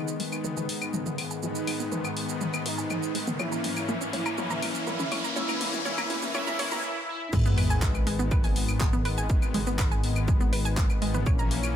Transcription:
Already playing: synth drone G#2, analog synth pad D#3 G#3 B3, analog polysynth D#4, riser
0.08 shaker
0.20 analog synth pad D#3 G#3 B3, synth arpeggio sound G#3, open hi-hat
0.32 synth arpeggio sound B3, claves, shaker
0.44 synth arpeggio sound B4, mid tom, shaker
0.57 synth arpeggio sound G#5, mid tom, shaker
0.69 analog synth pad D#3 G#3 B3, open hi-hat
0.82 claves, shaker
0.94 synth arpeggio sound G#3, mid tom, shaker
1.06 synth arpeggio sound B3, mid tom, shaker
1.18 synth arpeggio sound B4, open hi-hat, claves
1.31 synth arpeggio sound G#5, shaker
1.43 analog synth pad D#3 G#3 B3, analog polysynth D#4, mid tom, shaker
1.55 shaker
1.67 synth arpeggio sound G#3, open hi-hat, claves
1.80 synth arpeggio sound B3, shaker
1.92 synth arpeggio sound B4, mid tom, shaker
2.05 synth arpeggio sound G#5, claves, shaker
2.17 analog synth pad D#3 G#3 B3, open hi-hat
2.29 shaker
2.41 synth arpeggio sound G#3, mid tom, shaker
2.54 synth arpeggio sound B3, claves, shaker
2.66 analog synth pad D#3 G#3 B3, analog polysynth D#4, synth arpeggio sound B4, open hi-hat
2.78 synth arpeggio sound G#5, shaker
2.90 mid tom, claves, shaker
3.03 shaker
3.15 synth arpeggio sound G#3, open hi-hat
3.27 synth arpeggio sound B3, mid tom, shaker
3.39 analog synth pad E3 A#3 C#4, analog polysynth E4, synth arpeggio sound C#5, mid tom, claves, shaker
3.52 synth arpeggio sound A#5, shaker
3.64 open hi-hat, mid tom
3.77 claves, shaker
3.89 synth arpeggio sound A#3, analog polysynth E4, mid tom, shaker
4.01 synth arpeggio sound C#4, shaker
4.13 analog synth pad E3 A#3 C#4, synth arpeggio sound C#5, open hi-hat, mid tom
4.26 synth arpeggio sound A#5, claves, shaker
4.38 analog synth pad E3 A#3 C#4, analog polysynth E4, synth arpeggio sound C#5, mid tom, shaker
4.50 synth arpeggio sound A#5, mid tom, shaker
4.62 open hi-hat, mid tom, claves
4.75 shaker
4.87 synth arpeggio sound A#3, analog polysynth E4, mid tom, shaker
5.00 synth arpeggio sound C#4, mid tom, shaker
5.12 analog synth pad E3 A#3 C#4, synth arpeggio sound C#5, open hi-hat, mid tom, claves
5.24 synth arpeggio sound A#5, shaker
5.36 analog synth pad E3 A#3 C#4, analog polysynth E4, synth arpeggio sound C#5, mid tom, shaker
5.49 synth arpeggio sound A#5, mid tom, claves, shaker
5.61 open hi-hat, mid tom
5.73 mid tom, shaker
5.85 analog synth pad E3 A#3 C#4, analog polysynth E4, synth arpeggio sound C#5, mid tom, shaker
5.98 synth arpeggio sound A#5, mid tom, claves, shaker
6.10 open hi-hat, mid tom
6.23 mid tom, shaker
6.35 analog synth pad E3 A#3 C#4, analog polysynth E4, synth arpeggio sound C#5, mid tom, claves, shaker
6.47 synth arpeggio sound A#5, mid tom, shaker
6.59 analog synth pad E3 A#3 C#4, analog polysynth E4, synth arpeggio sound C#5, open hi-hat, mid tom
6.72 synth arpeggio sound A#5, mid tom, shaker
6.84 analog polysynth E4
7.08 analog polysynth E4
7.33 detuned saw bass G#1, analog synth pad D#3 G#3 B3, synth arpeggio sound G#3, kick, crash, sub drop, shaker
7.46 synth arpeggio sound B3, shaker
7.58 synth arpeggio sound B4, open hi-hat, claves
7.70 synth arpeggio sound G#5, shaker
7.82 kick, clap, shaker
7.95 claves, shaker
8.07 analog synth pad D#3 G#3 B3, synth arpeggio sound G#3, open hi-hat
8.19 synth arpeggio sound B3, shaker
8.31 synth arpeggio sound B4, kick, claves, shaker
8.44 synth arpeggio sound G#5, open hi-hat, mid tom, shaker
8.56 analog synth pad D#3 G#3 B3, open hi-hat
8.69 claves, shaker
8.81 synth arpeggio sound G#3, kick, clap, shaker
8.93 synth arpeggio sound B3, mid tom, shaker
9.05 analog synth pad D#3 G#3 B3, synth arpeggio sound B4, open hi-hat, claves
9.18 synth arpeggio sound G#5, shaker
9.30 analog synth pad D#3 G#3 B3, kick, shaker
9.42 claves, shaker
9.54 synth arpeggio sound G#3, open hi-hat, mid tom
9.67 synth arpeggio sound B3, shaker
9.79 synth arpeggio sound B4, kick, clap, claves, shaker
9.91 synth arpeggio sound G#5, shaker
10.03 analog synth pad D#3 G#3 B3, open hi-hat
10.16 claves, shaker
10.28 synth arpeggio sound G#3, kick, shaker
10.41 synth arpeggio sound B3, shaker
10.53 analog synth pad D#3 G#3 B3, synth arpeggio sound B4, open hi-hat, claves
10.65 synth arpeggio sound G#5, shaker
10.77 kick, clap, shaker
10.90 claves, shaker
11.02 analog synth pad D#3 G#3 B3, synth arpeggio sound G#3, open hi-hat
11.14 synth arpeggio sound B3, mid tom, shaker
11.26 detuned saw bass A#1, analog synth pad E3 A#3 C#4, synth arpeggio sound C#5, kick, claves, shaker
11.39 synth arpeggio sound A#5, shaker
11.51 open hi-hat
11.64 claves, shaker

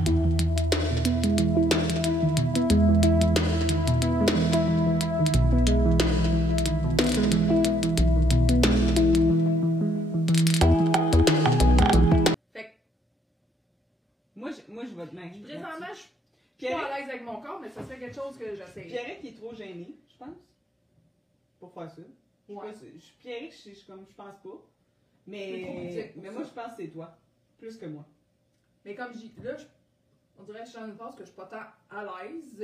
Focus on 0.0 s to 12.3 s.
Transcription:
0.06 acid bass E2, synth texture E4 E5, synth pluck E4, closed hi-hat
0.25 synth pluck E3
0.39 synth pluck E3, closed hi-hat
0.58 closed hi-hat
0.72 synth pluck D#3, snare, closed hi-hat
0.91 synth pluck B2
1.05 synth pluck B3, closed hi-hat
1.24 synth pluck G#3, closed hi-hat
1.38 synth pluck E3, closed hi-hat
1.57 synth pluck E4
1.71 synth pluck E3, snare, closed hi-hat
1.90 synth pluck E3, closed hi-hat
2.04 closed hi-hat
2.23 synth pluck D#3
2.37 synth pluck B2, closed hi-hat
2.55 synth pluck B3, closed hi-hat
2.70 acid bass E2, synth pluck G#3, closed hi-hat
2.89 synth pluck E3
3.03 synth pluck E4, closed hi-hat
3.21 synth pluck E3, closed hi-hat
3.36 synth pluck E3, snare, closed hi-hat
3.69 synth pluck D#3, closed hi-hat
3.87 synth pluck B2, closed hi-hat
4.02 synth pluck B3, closed hi-hat
4.20 synth pluck G#3
4.28 snare
4.35 synth pluck E3
4.53 synth pluck E4, closed hi-hat
4.68 synth pluck E3
4.86 synth pluck E3
5.01 closed hi-hat
5.19 synth pluck D#3
5.26 closed hi-hat
5.34 acid bass B1, synth pluck B2, closed hi-hat
5.52 synth pluck B3
5.67 synth pluck G#3, closed hi-hat
5.85 synth pluck E3
6.00 synth pluck E4, snare, closed hi-hat
6.18 synth pluck E3
6.33 synth pluck E3
6.58 closed hi-hat
6.66 synth pluck D#3, closed hi-hat
6.84 synth pluck B2
6.99 synth pluck B3, snare, closed hi-hat
7.01 closed hi-hat
7.04 closed hi-hat
7.07 closed hi-hat
7.09 closed hi-hat
7.12 closed hi-hat
7.15 synth pluck G#3, closed hi-hat
7.32 synth pluck E3, closed hi-hat
7.50 synth pluck E4
7.65 synth pluck E3, closed hi-hat
7.83 synth pluck E3, closed hi-hat
7.98 acid bass B1, closed hi-hat
8.16 synth pluck D#3
8.31 synth pluck B2, closed hi-hat
8.49 synth pluck B3, closed hi-hat
8.63 synth pluck G#3, snare, closed hi-hat
8.82 synth pluck E3
8.96 synth pluck E4, closed hi-hat
9.15 synth pluck E3, closed hi-hat
9.29 synth pluck E3
9.63 synth pluck E3
9.81 synth pluck G#3
10.14 synth pluck E3
10.28 synth pluck E3, closed hi-hat
10.35 closed hi-hat
10.38 closed hi-hat
10.39 closed hi-hat
10.47 closed hi-hat
10.50 closed hi-hat
10.54 closed hi-hat
10.56 closed hi-hat
10.61 acid bass E2, synth pluck E4, synth texture G#4 G#5, closed hi-hat, percussion blips
10.80 synth pluck E3
10.94 synth pluck E3, closed hi-hat, percussion blips
11.13 acid bass E2, closed hi-hat
11.27 synth pluck D#3, snare, closed hi-hat
11.46 synth pluck B2, percussion blips
11.60 acid bass B1, synth pluck B3, closed hi-hat
11.79 synth pluck G#3, kick, closed hi-hat, percussion blips
11.82 percussion blips
11.86 percussion blips
11.90 acid bass B1, synth pluck E3, closed hi-hat, percussion blips
12.12 synth pluck E4, kick
12.26 synth pluck E3, snare, closed hi-hat, percussion blips

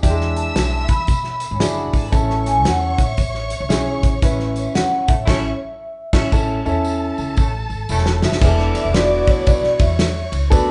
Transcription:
0.03 upright bass E2, upright piano D4 E4 G4, string section E5 E6, kick, closed hi-hat, tambourine
0.09 upright piano G#3
0.21 snare
0.36 vibraphone A5, closed hi-hat, tambourine
0.56 upright bass B1, snare, closed hi-hat, tambourine
0.88 upright bass E3, vibraphone B5, kick, closed hi-hat, tambourine
1.07 upright bass B2, kick, closed hi-hat, tambourine
1.24 snare
1.40 closed hi-hat, tambourine
1.51 upright bass G#2, string section C#4 C#5
1.60 upright bass F#1, upright piano D4 E4 G#4, string section D4 D5, snare, closed hi-hat, tambourine
1.73 string section E4 E5
1.77 string section F#4 F#5
1.93 upright bass G#1, string section G#4 A4 G#5 A5, kick, open hi-hat, tambourine
2.06 string section B4 B5
2.12 upright bass A1, upright piano C#4 E4 A4, string section C#5 C#6, vibraphone A5, kick, closed hi-hat, tambourine
2.30 snare
2.46 vibraphone G#5, snare, closed hi-hat, tambourine
2.65 upright bass E2, vibraphone F#5, snare, closed hi-hat, tambourine
2.98 upright bass A2, vibraphone E5, kick, closed hi-hat, tambourine
3.17 upright bass A1, vibraphone E5, kick, closed hi-hat, tambourine
3.34 snare
3.50 closed hi-hat, tambourine
3.60 upright bass C#2
3.69 upright bass B1, upright piano C#4 E4 G#4, snare, closed hi-hat, tambourine
4.03 upright bass A1, kick, closed hi-hat, tambourine
4.22 upright bass A1, upright piano C#4 E4 B4, vibraphone E5, kick, closed hi-hat, tambourine
4.40 snare
4.56 closed hi-hat, tambourine
4.75 upright bass E2, vibraphone F#5, snare, closed hi-hat, tambourine
5.08 upright bass A2, horn section A3 C#4 E4 A4, vibraphone E5, kick, closed hi-hat, tambourine
5.26 upright bass A1, horn section A3 C#4 E4 A4, upright piano C#4 E4, string section C#5 C#6, kick, snare, crash
6.13 upright bass A1, horn section A3 C#4 E4 A4, upright piano C#4 E4, string section C#5 C#6, kick, snare, crash
6.32 upright bass A1, upright piano C#4 E4 A4, string section A4 A5, kick, tambourine
6.65 upright bass E2, upright piano C#4 E4 A4, tambourine
6.85 tambourine
7.18 upright bass C#2, tambourine
7.37 upright bass A1, horn section A3 C#4 E4 A4, kick, tambourine
7.70 upright bass G#1, tambourine
7.89 upright bass E1, horn section A3 C#4 E4 A4, tambourine
8.06 snare
8.22 upright bass F#1, vibraphone E5, snare, tambourine
8.32 snare
8.41 upright bass E1, horn section E3 A3 B3 E4, upright piano B3 D4 E4 G#4, string section D5 D6, kick, crash, tambourine
8.48 upright piano A4
8.59 snare
8.74 vibraphone E5, snare, ride, tambourine
8.85 upright bass E1
8.94 upright piano B3 D4 E4 F4, vibraphone D5, snare, ride, tambourine
9.00 upright piano F#4
9.27 upright bass D2, vibraphone C#5, kick, ride, tambourine
9.45 upright bass B1, string section C#5 C#6, vibraphone D5, kick, ride, tambourine
9.64 snare
9.79 upright bass E2, vibraphone E5, kick, ride, tambourine
9.99 snare, ride, tambourine
10.32 upright bass C#2, ride, tambourine
10.50 upright bass D2, horn section F#3 B3 D4 F#4, upright piano B3 D4 F#4 A4, string section B4 B5, kick, ride, tambourine

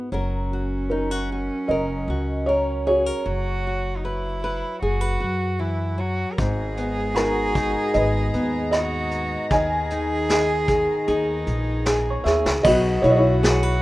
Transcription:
Already playing: nylon-string guitar G#2 B3
0.12 upright bass F#1, nylon-string guitar F#3 C#4 F#4 A#4, cello C#4
0.53 nylon-string guitar F#4
0.90 nylon-string guitar D#4, felt piano A#4
1.11 nylon-string guitar F#4
1.32 nylon-string guitar F#4
1.68 upright bass F#1, felt piano A#4 D#5, nylon-string guitar A#4
2.08 upright bass C#2, nylon-string guitar F#4
2.46 nylon-string guitar A#4, felt piano C#5
2.87 felt piano F#4 C#5, nylon-string guitar G#4
3.06 nylon-string guitar A#4
3.25 upright bass F#1, nylon-string guitar F#3, cello F#4
3.67 nylon-string guitar F#4
3.97 cello D#4
4.04 cello E4, nylon-string guitar B4
4.44 nylon-string guitar B4
4.82 upright bass F#1, cello F#4, nylon-string guitar G#4
5.01 nylon-string guitar B4
5.20 upright bass F#2, nylon-string guitar F#4
5.59 nylon-string guitar E3, cello E4
5.98 nylon-string guitar F#3, cello F#4
6.32 cello A#4
6.38 upright bass G#1, nylon-string guitar G#2, string section G#3 B3 G#4 A#5, cello G#4, kick, closed hi-hat
6.77 nylon-string guitar B3, closed hi-hat
7.15 nylon-string guitar D#4, clean electric guitar F#4, felt piano A#4, cross-stick, closed hi-hat
7.55 nylon-string guitar D#4, kick, closed hi-hat
7.94 upright bass G#1, felt piano B4 D#5, closed hi-hat
8.34 upright bass D#2, nylon-string guitar B3, closed hi-hat
8.71 cello F#4, felt piano D#5, cross-stick, closed hi-hat
9.11 closed hi-hat
9.51 upright bass D#2, string section D#3 G#4, nylon-string guitar D#3, cello G#4, felt piano D#5 G#5, kick, closed hi-hat
9.90 nylon-string guitar D#4, closed hi-hat
10.29 nylon-string guitar G#4, snare, closed hi-hat
10.68 nylon-string guitar G#4, kick, closed hi-hat
11.08 upright bass D#2, cello D#4, nylon-string guitar G#4, closed hi-hat
11.47 upright bass A#1, closed hi-hat
11.85 nylon-string guitar G#4, snare, closed hi-hat
12.10 clean electric guitar C#5
12.24 upright bass D#2, nylon-string guitar G#4, felt piano G#4 E5, snare
12.45 upright bass C#2, snare
12.63 upright bass B1, nylon-string guitar B2 B4, string section F#3 B3, cello F#4, felt piano F#4 D#5, kick, crash
13.02 upright bass B1, felt piano E4 C#5, nylon-string guitar F#4, closed hi-hat
13.10 felt piano D#5
13.16 felt piano E4 C#5
13.43 nylon-string guitar G#4, snare, closed hi-hat
13.63 nylon-string guitar B4

